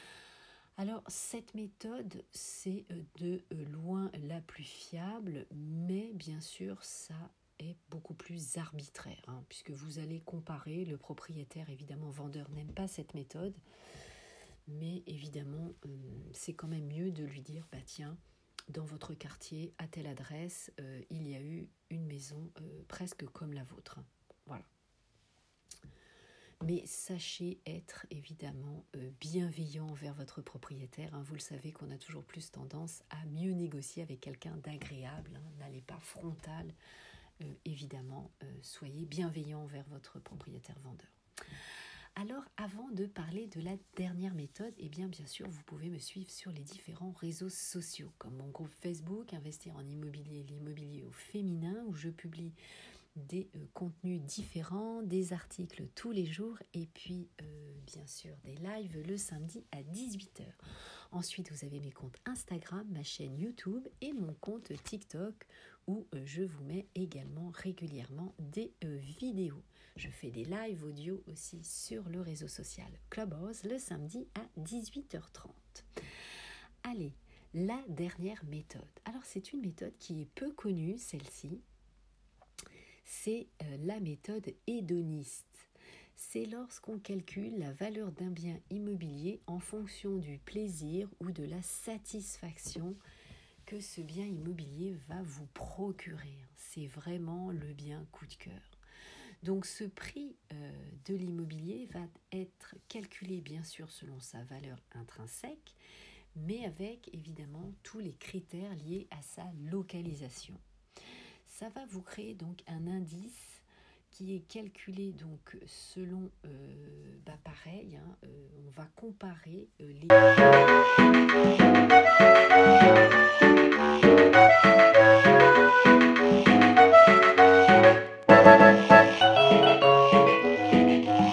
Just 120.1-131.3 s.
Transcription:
Already playing: A2 C#5
120.36 C#3 C#4 E4 A4, high conga, high timbale, low timbale, short guiro
120.53 B4, high timbale, short guiro
120.68 E2, high timbale, long guiro
120.98 B3 E4 G#4, high conga, high timbale, short guiro
121.14 high timbale, short guiro
121.29 E2, high timbale, long guiro
121.44 high conga
121.59 G#2 B3 E4 G#4, high conga, high timbale, low timbale, short guiro
121.74 high timbale, short guiro
121.89 F#2 F#5, high timbale, long guiro
122.05 E5
122.19 C#4 F#4 A4, high conga, high timbale, short guiro
122.35 high timbale, short guiro
122.50 F#2 F#5, high timbale, long guiro
122.66 high conga
122.80 A2 C#4 F#4 A4, high conga, high timbale, low timbale, short guiro
122.96 D5, high timbale, short guiro
123.11 D2, high timbale, long guiro
123.41 D4 F#4 A4, high conga, high timbale, short guiro
123.57 high timbale, short guiro
123.72 D2, high timbale, long guiro
124.03 F#2 D4 F#4 A4, high conga, high timbale, low timbale, short guiro
124.17 high timbale, short guiro
124.33 A2 F#5, high timbale, long guiro
124.49 E5
124.63 C#4 E4 A4, high conga, high timbale, short guiro
124.79 high timbale, short guiro
124.94 A2 C#5, high timbale, long guiro
125.24 C#3 C#4 E4 F#4, high conga, high timbale, short guiro
125.33 C#5
125.40 B4, high timbale, short guiro
125.55 E2, high timbale, long guiro
125.84 B3 E4 G#4, high conga, high timbale, short guiro
126.01 high timbale, short guiro
126.16 E2, high timbale, long guiro
126.31 high conga
126.46 G#2 B3 E4 G#4, high conga, high timbale, short guiro
126.61 high timbale, short guiro
126.77 F#2 F#5, high timbale, long guiro
126.92 E5
127.06 C#4 F#4 A4, high conga, high timbale, short guiro
127.22 E5, high timbale, short guiro
127.38 F#2 F#5, high timbale, long guiro
127.67 A2 C#4 F#4 A4, high conga, high timbale, short guiro
127.83 C#5, high timbale, short guiro
128.29 A2 C#4 E4 A4 C#5 E5 A5, high conga, high timbale, long guiro
128.44 A2 C#4 E4 A4 C#5 E5 A5, high conga, high timbale, long guiro
128.59 A2 C#4 E4 A4 C#5 E5 A5, high conga, high timbale, long guiro
128.90 A2 C#4 E4 A4 C#5 E5 A5, high conga, high timbale, long guiro
129.21 A2 F#5, long guiro
129.36 C#3 E5
129.50 C#4 E4 A4, high conga, short guiro
129.63 E5 F#5, short guiro
129.81 C#3 C#5, long guiro
130.11 C#3 C#4 E4 A4, high conga, short guiro
130.27 B4, short guiro
130.42 E2, long guiro
130.57 G#2
130.72 B3 E4 G#4, high conga, short guiro
130.88 short guiro
131.03 G#2, long guiro
131.18 G#5, high conga

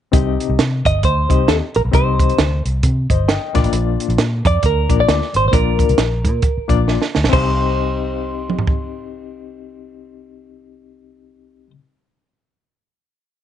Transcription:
0.12 C2 C3 C4 D#4 G4 D#5, kick, closed hi-hat
0.40 closed hi-hat
0.49 C2
0.59 C3, snare, closed hi-hat
0.85 G1 D#5, kick, closed hi-hat
1.03 D2 C5, kick, closed hi-hat
1.29 C2 C4 D#4 G4 D#5, kick, closed hi-hat
1.48 D#2 A4, snare, closed hi-hat
1.74 A#1 A#4, closed hi-hat
1.85 B1
1.91 C2 C3 C4 D#4 G4 C5 D#5, kick, closed hi-hat
2.19 kick, closed hi-hat
2.29 closed hi-hat
2.38 D2, snare, closed hi-hat
2.65 C2, closed hi-hat
2.83 C3, kick, closed hi-hat
3.10 G1 C5 D#5, kick, closed hi-hat
3.28 D#5 G5, snare, closed hi-hat
3.54 A#1 A#2 A#3 D4 F4 D5, kick, snare, closed hi-hat
3.64 A1, closed hi-hat
3.72 A#1, closed hi-hat
4.00 closed hi-hat
4.08 A#1, closed hi-hat
4.18 A#2, snare, closed hi-hat
4.45 F2 D5, kick, closed hi-hat
4.63 D2 A#4, kick, closed hi-hat
4.89 A#1 A#3 D4 F4 D5, kick, closed hi-hat
5.00 D5
5.08 D2, snare, closed hi-hat
5.22 snare
5.34 G#1 A#2 C5, closed hi-hat
5.45 A1 C5
5.52 A#1 A#3 D4 F4 A#4 D5, kick, closed hi-hat
5.79 kick, closed hi-hat
5.89 C2, closed hi-hat
5.98 A#1, snare, closed hi-hat
6.24 A#2, kick, closed hi-hat
6.42 kick, closed hi-hat
6.58 muted fingered electric bass stroke
6.68 A#1 A#3 D4 F4 D5, kick, closed hi-hat
6.88 snare
7.02 snare
7.15 D2, snare
7.24 B1, snare
7.29 C2 C4 D#4, kick, crash
7.33 G4 C5 D#5
8.50 mid tom
8.59 floor tom
8.67 kick

